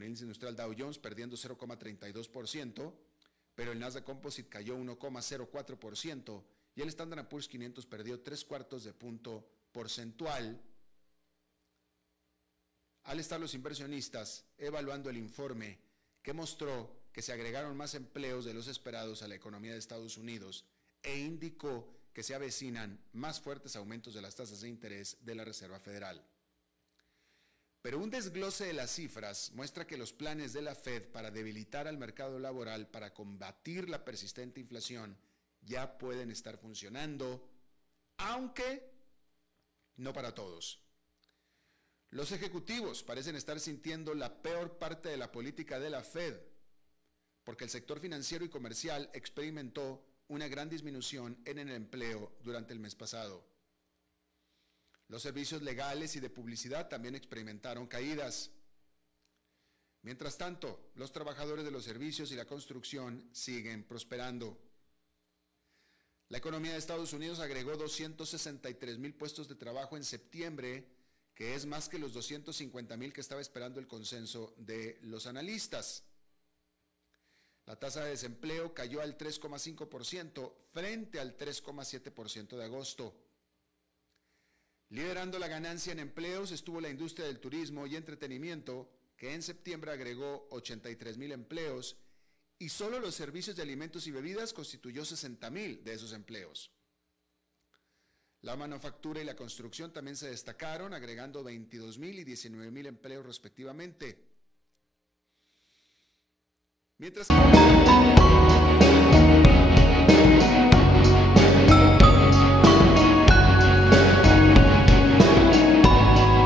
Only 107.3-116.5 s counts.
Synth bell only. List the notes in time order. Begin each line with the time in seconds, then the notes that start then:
Already playing: C#6
107.57 A#5
107.89 B5
108.20 C#6
111.71 E6
112.03 D#6
112.67 C#6
113.31 F#6
115.85 B5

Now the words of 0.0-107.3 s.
el índice industrial Dow Jones perdiendo 0,32%, pero el Nasdaq Composite cayó 1,04% y el Standard Poor's 500 perdió tres cuartos de punto porcentual. Al estar los inversionistas evaluando el informe que mostró que se agregaron más empleos de los esperados a la economía de Estados Unidos e indicó que se avecinan más fuertes aumentos de las tasas de interés de la Reserva Federal. Pero un desglose de las cifras muestra que los planes de la Fed para debilitar al mercado laboral para combatir la persistente inflación ya pueden estar funcionando, aunque no para todos. Los ejecutivos parecen estar sintiendo la peor parte de la política de la Fed, porque el sector financiero y comercial experimentó una gran disminución en el empleo durante el mes pasado. Los servicios legales y de publicidad también experimentaron caídas. Mientras tanto, los trabajadores de los servicios y la construcción siguen prosperando. La economía de Estados Unidos agregó 263 mil puestos de trabajo en septiembre, que es más que los 250 mil que estaba esperando el consenso de los analistas. La tasa de desempleo cayó al 3,5% frente al 3,7% de agosto. Liderando la ganancia en empleos estuvo la industria del turismo y entretenimiento, que en septiembre agregó 83 mil empleos y solo los servicios de alimentos y bebidas constituyó 60 mil de esos empleos. La manufactura y la construcción también se destacaron, agregando 22 mil y 19 mil empleos respectivamente. Mientras